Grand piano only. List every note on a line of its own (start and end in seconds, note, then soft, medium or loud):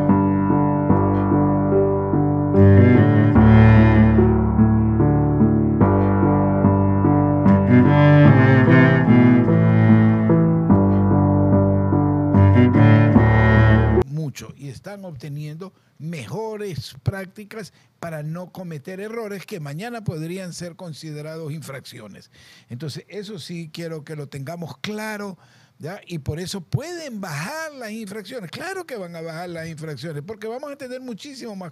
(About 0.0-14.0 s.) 0.00 0.87 G1 medium
0.00 0.09 G2 medium
0.00 0.50 D3 medium
0.09 0.88 G2 medium
0.50 0.90 D3 soft
0.89 3.31 G1 medium
0.89 3.31 G2 medium
1.31 2.12 D3 soft
1.72 2.52 G3 medium
2.13 2.93 D3 soft
2.54 3.33 G3 soft
2.95 3.35 D3 soft
3.35 5.77 D1 medium
3.35 5.76 D2 medium
3.77 4.57 A2 soft
4.18 5.77 F#3 soft
4.58 5.39 A2 soft
5.00 5.79 D3 medium
5.40 5.80 A2 soft
5.81 8.21 G1 medium
5.81 6.63 G2 medium
6.23 7.03 D3 soft
6.64 7.44 G2 medium
7.04 7.84 D3 medium
7.45 8.24 G2 medium
7.85 8.24 D3 medium
8.25 10.66 A1 medium
8.25 9.06 A2 medium
8.67 9.46 E3 soft
9.08 9.87 A2 soft
9.48 10.28 E3 soft
9.89 10.68 A2 soft
10.29 10.69 E3 soft
10.70 13.11 G1 medium
10.70 11.51 G2 medium
11.11 11.91 D3 soft
11.52 12.32 G2 soft
11.92 12.73 D3 soft
12.34 13.13 G2 soft
12.74 13.14 D3 soft
13.15 14.02 D1 medium
13.15 14.02 D2 medium
13.56 14.02 A2 soft
13.97 14.02 F#3 soft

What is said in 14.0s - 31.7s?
mucho y están obteniendo mejores prácticas para no cometer errores que mañana podrían ser considerados infracciones. Entonces, eso sí quiero que lo tengamos claro y por eso pueden bajar las infracciones. Claro que van a bajar las infracciones, porque vamos a tener muchísimo más